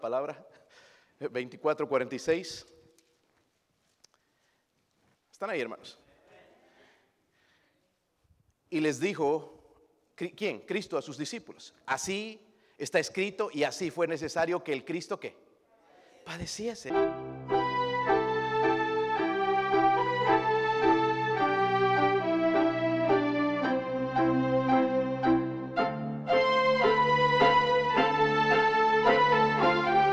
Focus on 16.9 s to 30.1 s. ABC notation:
X:1
M:4/4
L:1/16
Q:1/4=55
K:C
V:1 name="Violin section"
z2 b2 a4 g3 b a4 | g3 e3 d2 c8 | z2 c'2 b4 a4 b a f g |]
V:2 name="Violin section"
g2 g2 g2 g2 g2 g2 g2 g2 | g2 g2 g2 g2 g2 g2 g2 g2 | f2 f2 f2 f2 f2 f2 f2 f2 |]
V:3 name="Cello section"
z2 B2 A4 G3 B A4 | G3 E3 D2 C8 | z2 c2 B4 A4 B A F G |]
V:4 name="Viola section"
[EG]2 [EG]2 [EG]2 [EG]2 [EG]2 [EG]2 [EG]2 [EG]2 | [DG]2 [DG]2 [DG]2 [DG]2 [CE]2 [CE]2 [CE]2 [CE]2 | [CA]2 [CA]2 [CA]2 [CA]2 [CA]2 [CA]2 [CA]2 [CA]2 |]
V:5 name="Double bass section" clef=bass
C,,4 C,,4 C,,4 C,,4 | B,,,4 B,,,4 C,,4 C,,4 | D,,4 D,,4 D,,4 D,,4 |]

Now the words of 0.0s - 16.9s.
palabra. 24:46. ¿Están ahí, hermanos? Y les dijo, ¿quién? Cristo a sus discípulos. Así está escrito y así fue necesario que el Cristo que padeciese,